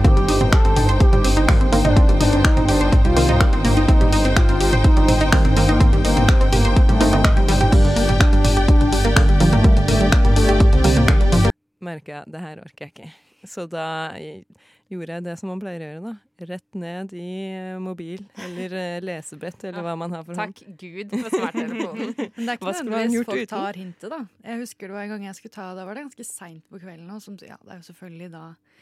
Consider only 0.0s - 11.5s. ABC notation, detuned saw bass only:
X:1
M:4/4
L:1/16
Q:1/4=125
K:Cdor
V:1 name="Detuned saw bass" clef=bass
z G,,, G,,, G,,, z G,,, G,,, G,,, z G,,, G,,, G,,, z G,,, G,,, G,,, | z G,,, G,,, G,,, z G,,, G,,, G,,, z C,, C,, C,, z G,,, G,,, G,,, | z G,,, G,,, G,,, z G,,, G,,, G,,, z G,,, G,,, G,,, z G,,, G,,, G,,, | z G,,, G,,, G,,, z G,,, G,,, G,,, z G,,, G,,, G,,, z G,,, G,,, G,,, |
z G,,, G,,, G,,, z G,,, G,,, G,,, z G,,, G,,, G,,, z G,,, G,,, G,,, | z G,,, G,,, G,,, z G,,, G,,, G,,, z C,, C,, C,, z G,,, G,,, G,,, |]